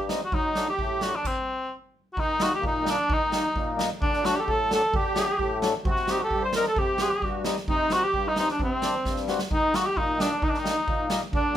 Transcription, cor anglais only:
Already playing: G4
0.25 F#4
0.35 D#4
0.70 G4
1.03 F#4
1.15 D4
1.27 C4
2.13 F#4
2.20 D#4
2.42 F#4
2.55 G4
2.67 D#4
2.90 D4
3.13 D#4
4.02 D4
4.25 F#4
4.36 G4 A4
4.42 G4
4.49 A4
4.73 A4
4.97 G4
5.90 F#4
6.12 G4
6.23 A4
6.44 C5
6.56 A#4
6.67 A4
6.78 G4
7.69 D#4
7.92 F#4
8.04 G4
8.28 D#4
8.39 D#4
8.51 D4
8.64 C4
9.52 D#4
9.75 F#4
9.86 G4
9.97 D#4
10.20 D4
10.43 D#4
10.49 D4
10.58 D#4
11.35 D4

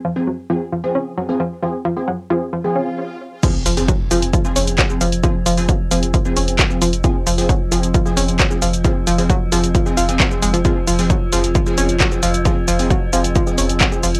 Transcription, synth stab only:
0.16 F3 C4 G#4
0.50 F3 C4 G#4
0.84 F3 C4 G#4
1.29 F3 C4 G#4
1.63 F3 C4 G#4
1.97 F3 C4 G#4
2.30 F3 C4 G#4
2.64 F3 C4 G#4
3.43 F3 C4 G#4
3.77 F3 C4 G#4
4.11 F3 C4 G#4
4.45 F3 C4 G#4
4.90 F3 C4 G#4
5.24 F3 C4 G#4
5.57 F3 C4 G#4
5.91 F3 C4 G#4
6.25 F3 C4 G#4
6.70 F3 C4 G#4
7.04 F3 C4 G#4
7.38 F3 C4 G#4
7.72 F3 C4 G#4
8.06 F3 C4 G#4
8.51 F3 C4 G#4
8.84 F3 C4 G#4
9.18 F3 C4 G#4
9.52 F3 C4 G#4
9.86 F3 C4 G#4
10.09 F3 C4 G#4
10.31 F3 C4 G#4
10.65 F3 C4 G#4
10.99 F3 C4 G#4
11.33 F3 C4 G#4
11.66 F3 C4 G#4
12.12 F3 C4 G#4
12.45 F3 C4 G#4
12.79 F3 C4 G#4
13.13 F3 C4 G#4
13.47 F3 C4 G#4
13.92 F3 C4 G#4

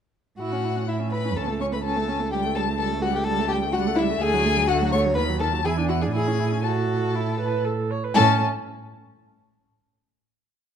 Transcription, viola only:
0.40 E4
0.52 C#4
0.64 E4
0.76 C#4
0.88 E4
1.00 C#4
1.13 E4
1.25 C#4
1.36 C#4
1.48 A3
1.60 C#4
1.72 A3
1.84 C#4
1.97 A3
2.09 C#4
2.20 A3
2.33 G3
2.45 A3
2.56 G3
2.68 A3
2.80 G3
2.92 A3
3.04 G3
3.15 A3
3.28 G3
3.40 A3
3.52 G3
3.63 A3
3.75 G3
3.87 A3
3.98 G3
4.10 A3
4.22 A3
4.33 F#3
4.46 A3
4.57 F#3
4.70 A3
4.82 F#3
4.94 A3
5.06 F#3
5.17 D#3
5.29 F#3
5.41 D#3
5.52 F#3
5.65 E4
5.77 D4
5.89 E4
6.02 D4
6.15 E4
6.27 C#4
6.40 E4
6.52 C#4
6.65 F#4
7.15 E4
7.40 B4
7.65 A4
7.91 C#5
8.04 B4
8.16 C#4

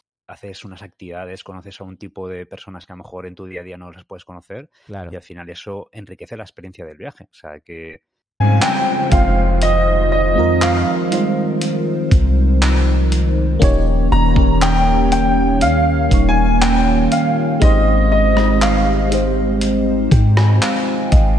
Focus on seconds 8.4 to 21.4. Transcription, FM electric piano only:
Already playing: G3 G#3 C4 C#4 F4
9.09 G#3 C4 D#4 F4
9.14 C5
10.34 G#3 C4 D#4 F4
10.39 A#4
11.09 G3 C4 D#4 F4
11.14 G#3 C5
13.59 A#3 C#4 D#4 G4
13.64 C#5
14.34 A#3 C#4 D#4 G4
14.39 A#4
16.09 G3 A#3 C#4 D#4
16.14 C#5
17.60 G#3 C4 D#4 G4
17.64 C5
18.34 G#3 C4 D#4 G4
18.39 D#5
19.09 G#3 C4 D#4 G4
19.14 C5
20.12 G5
20.37 G#5
20.62 F5
21.11 D#5

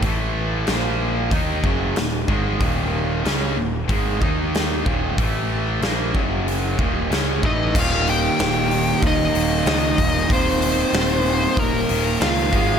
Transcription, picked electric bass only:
0.03 A1
0.69 A#1
1.32 D#2
1.64 F#1
1.97 D#1
2.28 G#1
2.61 D#1
3.25 C#2
3.57 D#1
3.90 G#1
4.22 D#2
4.86 D#1
5.19 A1
5.81 A#1
6.15 F#1
6.80 D#1
7.10 C#2
7.43 A1
8.40 D#1
9.03 D#1
9.35 D#1
9.66 C#2
9.99 D#1
10.30 D#1
10.93 D#1
11.57 D#1
11.89 D#1
12.21 C#2
12.53 G#1

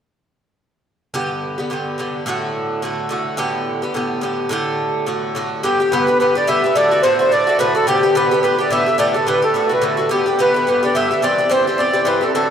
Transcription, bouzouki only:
1.14 G2 D3 B3 G4
1.58 D3 B3 G4
1.70 G2 D3 B3 G4
1.98 G2 D3 B3 G4
2.26 A2 D3 A3 F#4
2.82 A2 D3 A3 F#4
3.09 A2 D3 A3 F#4
3.37 A2 D3 B3 G4
3.82 D3 B3 G4
3.94 A2 D3 B3 G4
4.21 A2 D3 B3 G4
4.49 A2 D3 A3 G4
5.06 A2 D3 A3 F#4
5.35 A2 D3 A3 F#4
5.63 G2 D3 B3 G4
5.80 D3 B3 G4
5.92 G2 D3 B3 G4
6.07 D3 B3 G4
6.20 G2 D3 B3 G4
6.35 D3 B3 G4
6.47 G2 D3 B3 G4
6.64 D3 B3 G4
6.75 A2 D3 A3 F#4
6.91 D3 A3 F#4
7.03 A2 D3 A3 F#4
7.19 D3 A3 F#4
7.32 A2 D3 A3 F#4
7.47 D3 A3 F#4
7.59 A2 D3 A3 F#4
7.75 D3 A3 F#4
7.87 A2 D3 B3 G4
8.03 D3 B3 G4
8.15 A2 D3 B3 G4
8.31 D3 B3 G4
8.43 A2 D3 B3 G4
8.59 D3 B3 G4
8.70 A2 D3 B3 G4
8.86 D3 B3 G4
8.98 A2 D3 A3 G4
9.14 D3 A3 G4
9.27 A2 D3 A3 G4
9.42 D3 A3 G4
9.54 A2 D3 A3 F#4
9.69 D3 A3 F#4
9.82 A2 D3 A3 F#4
9.97 D3 A3 F#4
10.09 G2 D3 B3 G4
10.26 D3 B3 G4
10.39 G2 D3 B3 G4
10.54 D3 B3 G4
10.67 G2 D3 B3 G4
10.83 D3 B3 G4
10.95 G2 D3 B3 G4
11.11 D3 B3 G4
11.22 G2 E3 C4 G4
11.38 E3 C4 G4
11.49 G2 E3 C4 G4
11.67 E3 C4 G4
11.78 G2 E3 C4 G4
11.93 E3 C4 G4
12.05 G2 E3 C4 G4
12.21 E3 C4 G4
12.35 A2 D3 C4 F#4

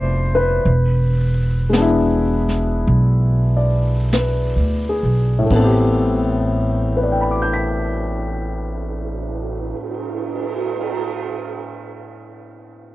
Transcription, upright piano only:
Already playing: B2 A3 D4 E4 F4 C5 D5
0.35 B4
1.69 G#3 B3
1.77 D4
1.81 E4
3.57 D5
4.13 B4
4.89 G#4
5.39 A2
5.45 A3
5.51 B3 A4
5.58 C4
5.64 G4
6.97 B4
7.03 D5
7.12 G5
7.21 B5
7.31 D6
7.42 G6
7.54 B6

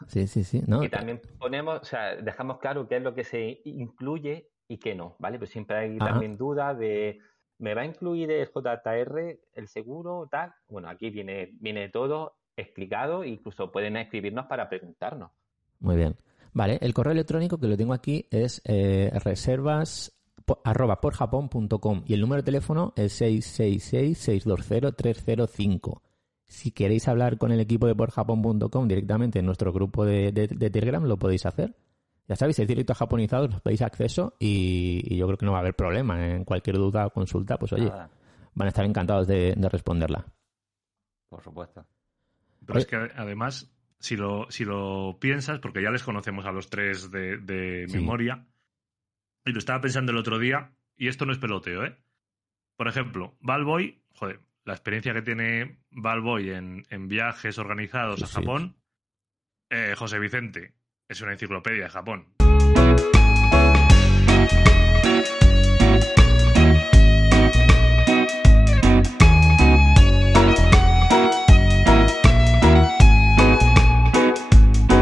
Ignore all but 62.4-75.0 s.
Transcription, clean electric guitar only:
62.75 B3 E4 G#4
62.98 muted clean electric guitar stroke
63.52 B3 E4 G#4
63.74 muted clean electric guitar stroke
64.27 A#3 E4 F#4
65.03 A#3 E4 F#4
65.80 A#3 E4 F#4
66.02 muted clean electric guitar stroke
66.55 A#3 E4 F#4
67.32 B3 D#4 F#4
68.07 B3 D#4 F#4
68.83 B3 D#4 F#4
69.05 muted clean electric guitar stroke
69.59 B3 D#4 F#4
70.35 A#3 E4 F#4
71.10 A#3 E4 F#4
71.86 A#3 E4 F#4
72.08 muted clean electric guitar stroke
72.62 A#3 E4 F#4
73.37 B3 D#4 F#4
74.13 B3 D#4 F#4
74.89 B3 D#4 F#4

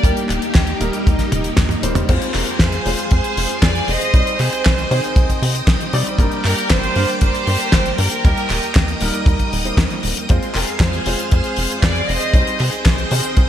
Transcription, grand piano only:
0.04 G3 A#3 D#4 A#4
0.81 G3 A#3 D#4 A#4
1.83 G3 A#3 D#4 C5
2.09 G#3 C4 F4 C5
2.86 G#3 C4 F4 C5
4.14 G3 C4 D#4 C5
4.91 D#3 C4 D#4 C5
5.94 G3 C4 D#4 D5
6.19 G3 A#3 D4 A#4
6.96 G3 A#3 D4 A#4
8.24 G3 A#3 D#4 A#4
9.01 G3 A#3 D#4 A#4
9.65 G3 A#3 D#4 C5
10.29 G#3 C4 F4 C5
11.06 G#3 C4 F4 C5
12.34 G3 C4 D#4 C5
13.11 D#3 C4 D#4 C5

